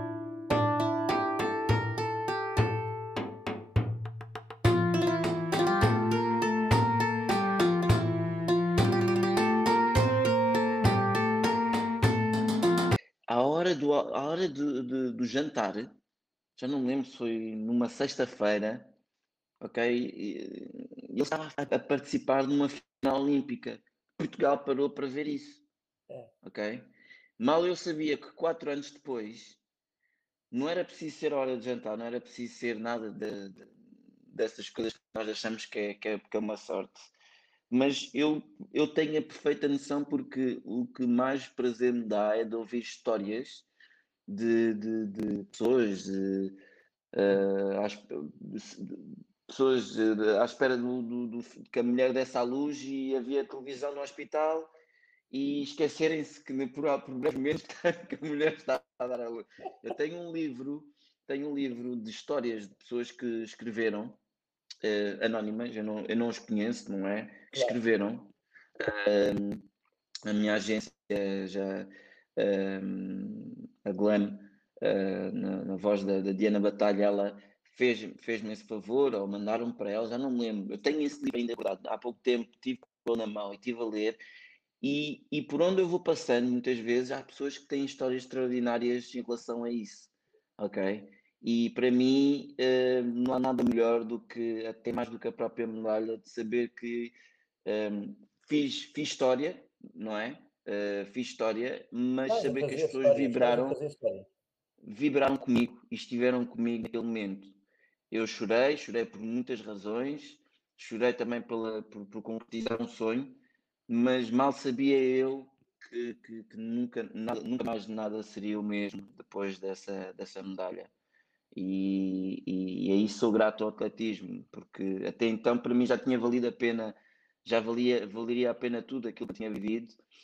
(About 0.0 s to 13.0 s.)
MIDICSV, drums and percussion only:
0, 0, Header, 1, 4, 480
1, 0, Start_track
1, 0, Tempo, 590551
1, 415, Time_signature, 7, 3, 24, 8
1, 10536, End_track
2, 0, Start_track
2, 0, Title_t, "Darbuka"
2, 416, Note_on_c, 9, 64, 70
2, 497, Note_off_c, 9, 64, 0
2, 655, Note_on_c, 9, 62, 22
2, 736, Note_off_c, 9, 62, 0
2, 900, Note_on_c, 9, 63, 62
2, 981, Note_off_c, 9, 63, 0
2, 1137, Note_on_c, 9, 63, 59
2, 1218, Note_off_c, 9, 63, 0
2, 1376, Note_on_c, 9, 64, 70
2, 1458, Note_off_c, 9, 64, 0
2, 2098, Note_on_c, 9, 64, 73
2, 2179, Note_off_c, 9, 64, 0
2, 2339, Note_on_c, 9, 62, 24
2, 2421, Note_off_c, 9, 62, 0
2, 2578, Note_on_c, 9, 63, 60
2, 2659, Note_off_c, 9, 63, 0
2, 2819, Note_on_c, 9, 63, 62
2, 2900, Note_off_c, 9, 63, 0
2, 3055, Note_on_c, 9, 64, 75
2, 3137, Note_off_c, 9, 64, 0
2, 3295, Note_on_c, 9, 63, 48
2, 3377, Note_off_c, 9, 63, 0
2, 3421, Note_on_c, 9, 62, 57
2, 3502, Note_off_c, 9, 62, 0
2, 3539, Note_on_c, 9, 63, 70
2, 3621, Note_off_c, 9, 63, 0
2, 3661, Note_on_c, 9, 62, 70
2, 3742, Note_off_c, 9, 62, 0
2, 3778, Note_on_c, 9, 64, 84
2, 3859, Note_off_c, 9, 64, 0
2, 4259, Note_on_c, 9, 63, 62
2, 4340, Note_off_c, 9, 63, 0
2, 4500, Note_on_c, 9, 63, 68
2, 4581, Note_off_c, 9, 63, 0
2, 4735, Note_on_c, 9, 64, 82
2, 4816, Note_off_c, 9, 64, 0
2, 5454, Note_on_c, 9, 64, 92
2, 5535, Note_off_c, 9, 64, 0
2, 5934, Note_on_c, 9, 63, 67
2, 6016, Note_off_c, 9, 63, 0
2, 6177, Note_on_c, 9, 63, 75
2, 6258, Note_off_c, 9, 63, 0
2, 6416, Note_on_c, 9, 64, 86
2, 6498, Note_off_c, 9, 64, 0
2, 7137, Note_on_c, 9, 64, 98
2, 7218, Note_off_c, 9, 64, 0
2, 7618, Note_on_c, 9, 63, 62
2, 7699, Note_off_c, 9, 63, 0
2, 7858, Note_on_c, 9, 63, 67
2, 7939, Note_off_c, 9, 63, 0
2, 8101, Note_on_c, 9, 64, 86
2, 8182, Note_off_c, 9, 64, 0
2, 8818, Note_on_c, 9, 64, 85
2, 8899, Note_off_c, 9, 64, 0
2, 9064, Note_on_c, 9, 62, 23
2, 9145, Note_off_c, 9, 62, 0
2, 9303, Note_on_c, 9, 63, 60
2, 9384, Note_off_c, 9, 63, 0
2, 9541, Note_on_c, 9, 63, 60
2, 9622, Note_off_c, 9, 63, 0
2, 9781, Note_on_c, 9, 64, 78
2, 9863, Note_off_c, 9, 64, 0
2, 10501, Note_on_c, 9, 64, 84
2, 10536, Note_off_c, 9, 64, 0
2, 10536, End_track
3, 0, Start_track
3, 0, Title_t, "Frame drum"
3, 412, Note_on_c, 9, 64, 78
3, 494, Note_off_c, 9, 64, 0
3, 894, Note_on_c, 9, 64, 62
3, 976, Note_off_c, 9, 64, 0
3, 1135, Note_on_c, 9, 64, 62
3, 1217, Note_off_c, 9, 64, 0
3, 1375, Note_on_c, 9, 64, 75
3, 1456, Note_off_c, 9, 64, 0
3, 2097, Note_on_c, 9, 64, 80
3, 2179, Note_off_c, 9, 64, 0
3, 2573, Note_on_c, 9, 64, 68
3, 2654, Note_off_c, 9, 64, 0
3, 2817, Note_on_c, 9, 64, 64
3, 2898, Note_off_c, 9, 64, 0
3, 3056, Note_on_c, 9, 64, 74
3, 3138, Note_off_c, 9, 64, 0
3, 3778, Note_on_c, 9, 64, 85
3, 3859, Note_off_c, 9, 64, 0
3, 4257, Note_on_c, 9, 64, 64
3, 4339, Note_off_c, 9, 64, 0
3, 4495, Note_on_c, 9, 64, 64
3, 4576, Note_off_c, 9, 64, 0
3, 4734, Note_on_c, 9, 64, 81
3, 4815, Note_off_c, 9, 64, 0
3, 5453, Note_on_c, 9, 64, 85
3, 5534, Note_off_c, 9, 64, 0
3, 5933, Note_on_c, 9, 64, 64
3, 6015, Note_off_c, 9, 64, 0
3, 6175, Note_on_c, 9, 64, 61
3, 6256, Note_off_c, 9, 64, 0
3, 6416, Note_on_c, 9, 64, 85
3, 6498, Note_off_c, 9, 64, 0
3, 7135, Note_on_c, 9, 64, 79
3, 7216, Note_off_c, 9, 64, 0
3, 7616, Note_on_c, 9, 64, 63
3, 7697, Note_off_c, 9, 64, 0
3, 7856, Note_on_c, 9, 64, 63
3, 7938, Note_off_c, 9, 64, 0
3, 8091, Note_on_c, 9, 64, 85
3, 8172, Note_off_c, 9, 64, 0
3, 8811, Note_on_c, 9, 64, 77
3, 8893, Note_off_c, 9, 64, 0
3, 9295, Note_on_c, 9, 64, 64
3, 9376, Note_off_c, 9, 64, 0
3, 9536, Note_on_c, 9, 64, 65
3, 9617, Note_off_c, 9, 64, 0
3, 9775, Note_on_c, 9, 64, 85
3, 9856, Note_off_c, 9, 64, 0
3, 10496, Note_on_c, 9, 64, 90
3, 10536, Note_off_c, 9, 64, 0
3, 10536, End_track
4, 0, Start_track
4, 0, Title_t, "Riq"
4, 3782, Note_on_c, 9, 54, 57
4, 3863, Note_off_c, 9, 54, 0
4, 4259, Note_on_c, 9, 54, 48
4, 4341, Note_off_c, 9, 54, 0
4, 4499, Note_on_c, 9, 54, 48
4, 4580, Note_off_c, 9, 54, 0
4, 4741, Note_on_c, 9, 54, 65
4, 4823, Note_off_c, 9, 54, 0
4, 5464, Note_on_c, 9, 54, 55
4, 5545, Note_off_c, 9, 54, 0
4, 5944, Note_on_c, 9, 54, 48
4, 6026, Note_off_c, 9, 54, 0
4, 6181, Note_on_c, 9, 54, 46
4, 6263, Note_off_c, 9, 54, 0
4, 6420, Note_on_c, 9, 54, 59
4, 6501, Note_off_c, 9, 54, 0
4, 7138, Note_on_c, 9, 54, 61
4, 7220, Note_off_c, 9, 54, 0
4, 7617, Note_on_c, 9, 54, 49
4, 7698, Note_off_c, 9, 54, 0
4, 7858, Note_on_c, 9, 54, 46
4, 7940, Note_off_c, 9, 54, 0
4, 8100, Note_on_c, 9, 54, 63
4, 8181, Note_off_c, 9, 54, 0
4, 8821, Note_on_c, 9, 54, 66
4, 8902, Note_off_c, 9, 54, 0
4, 9066, Note_on_c, 9, 54, 15
4, 9147, Note_off_c, 9, 54, 0
4, 9303, Note_on_c, 9, 54, 48
4, 9384, Note_off_c, 9, 54, 0
4, 9545, Note_on_c, 9, 54, 47
4, 9626, Note_off_c, 9, 54, 0
4, 9783, Note_on_c, 9, 54, 61
4, 9864, Note_off_c, 9, 54, 0
4, 10025, Note_on_c, 9, 54, 55
4, 10106, Note_off_c, 9, 54, 0
4, 10147, Note_on_c, 9, 54, 62
4, 10228, Note_off_c, 9, 54, 0
4, 10262, Note_on_c, 9, 54, 64
4, 10344, Note_off_c, 9, 54, 0
4, 10384, Note_on_c, 9, 54, 83
4, 10465, Note_off_c, 9, 54, 0
4, 10503, Note_on_c, 9, 54, 58
4, 10536, Note_off_c, 9, 54, 0
4, 10536, End_track
0, 0, End_of_file